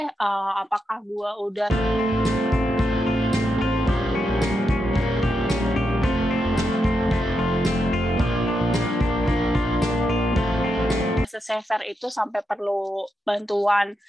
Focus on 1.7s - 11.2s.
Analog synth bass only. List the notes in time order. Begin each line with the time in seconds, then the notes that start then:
1.71 A1
2.11 A1
2.52 A1
2.79 A1
3.06 A1
3.34 A1
3.61 A1
3.88 A#1
4.28 A#1
4.68 A#1
4.96 A#1
5.23 A#1
5.50 A#1
5.76 A#1
6.04 F1
6.44 F1
6.84 F1
7.11 F1
7.39 F1
7.65 F1
7.92 F1
8.19 A#1
8.60 A#1
9.01 A#1
9.28 A#1
9.55 A#1
9.81 A#1
10.09 A#1
10.36 A1
10.77 A1
11.17 A1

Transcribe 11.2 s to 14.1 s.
sesever itu sampai perlu bantuan